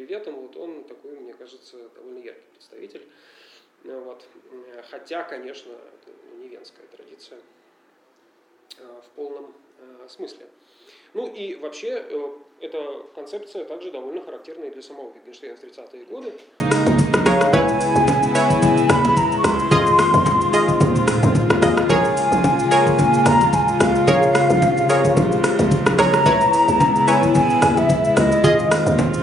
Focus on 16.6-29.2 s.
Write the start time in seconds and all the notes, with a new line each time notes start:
Already playing: A#1 C#3 G#3 A#3 D#4 F5
16.71 cross-stick, open hi-hat, high bongo, shaker
16.86 C#2, low bongo, shaker
16.99 kick, high bongo, shaker
17.14 A#1, cross-stick, shaker
17.26 A#1 G#4 A#4 C#5 F5, cross-stick, open hi-hat, low bongo, shaker
17.41 cross-stick, shaker
17.53 C#2 C#3 B3 E4 B4 C#5 G#5, kick, low conga, shaker
17.68 shaker
17.81 open hi-hat, shaker
17.96 C#2, shaker
18.08 kick, high bongo, low conga, shaker
18.23 shaker
18.35 E4 B4 C#5 G#5, open hi-hat, shaker
18.50 kick, shaker
18.62 kick, low conga, shaker
18.77 shaker
18.89 D#2 B5, cross-stick, open hi-hat, high bongo, shaker
19.05 low bongo, shaker
19.17 A#5, kick, high bongo, shaker
19.32 shaker
19.39 C#6
19.44 C#2 C6, cross-stick, open hi-hat, low bongo, shaker
19.59 shaker
19.71 F2 D#3 C4 F4 G#4 D#5, kick, low conga, shaker
19.87 shaker
19.99 cross-stick, open hi-hat, low bongo, shaker
20.14 F2, low bongo, shaker
20.26 kick, high bongo, low conga, shaker
20.41 shaker
20.53 F4 G#4 D#5, open hi-hat, shaker
20.68 kick, shaker
20.81 D#2, kick, low conga, shaker
20.96 mid tom, shaker
21.08 cross-stick, open hi-hat, high bongo, shaker
21.23 F2, mid tom, low bongo, shaker
21.35 kick, high bongo, shaker
21.50 D#2, cross-stick, shaker
21.62 D#2 F4 G#4 D#5 F5, cross-stick, open hi-hat, low bongo, shaker
21.77 cross-stick, shaker
21.89 A#1 C#3 G#3 A#3 G#4 A#4 C#5 G#5, kick, low conga, shaker
22.05 shaker
22.17 open hi-hat, shaker
22.32 A#1, shaker
22.44 kick, high bongo, low conga, shaker
22.59 shaker
22.71 G#4 A#4 C#5 G#5, open hi-hat, shaker
22.87 kick, shaker
22.99 kick, low conga, shaker
23.14 shaker
23.26 D#2 A#5, cross-stick, open hi-hat, high bongo, shaker
23.41 low bongo, shaker
23.53 G#5, kick, high bongo, shaker
23.68 shaker
23.80 C#2 F5, cross-stick, open hi-hat, low bongo, shaker
23.95 shaker
24.07 A#1 C3 G#4 A#4 C#5, kick, low conga, shaker
24.23 shaker
24.35 cross-stick, open hi-hat, shaker
24.50 A#1, shaker
24.62 kick, high bongo, low conga, shaker
24.77 shaker
24.89 G#4 A#4 C#5, open hi-hat, shaker
25.05 kick, shaker
25.17 A#1, kick, low conga, shaker
25.32 shaker
25.44 cross-stick, open hi-hat, high bongo, shaker
25.59 C#2, low bongo, shaker
25.71 kick, high bongo, shaker
25.86 A#1, cross-stick, shaker
25.98 A#1 G#4 A#4 C#5 A#5, cross-stick, open hi-hat, low bongo, shaker
26.14 cross-stick, shaker
26.26 C#2 B3 E4 B4 C#5, kick, low conga, shaker
26.41 shaker
26.53 open hi-hat, shaker
26.68 C#2, shaker
26.80 kick, high bongo, low conga, shaker
26.96 shaker
27.07 E4 B4 C#5 G#5, open hi-hat, shaker
27.23 kick, shaker
27.35 G#5, kick, low conga, shaker
27.50 shaker
27.62 D#2, cross-stick, open hi-hat, high bongo, shaker
27.77 E5, low bongo, shaker
27.89 kick, high bongo, shaker
28.04 shaker
28.17 C#2 D#5, cross-stick, open hi-hat, low bongo, shaker
28.32 shaker
28.44 F2 D#3 C4 F4 G#4 D#5, kick, low conga, shaker
28.59 shaker
28.71 cross-stick, open hi-hat, shaker
28.86 D#2, shaker
28.99 kick, high bongo, low conga, shaker
29.14 shaker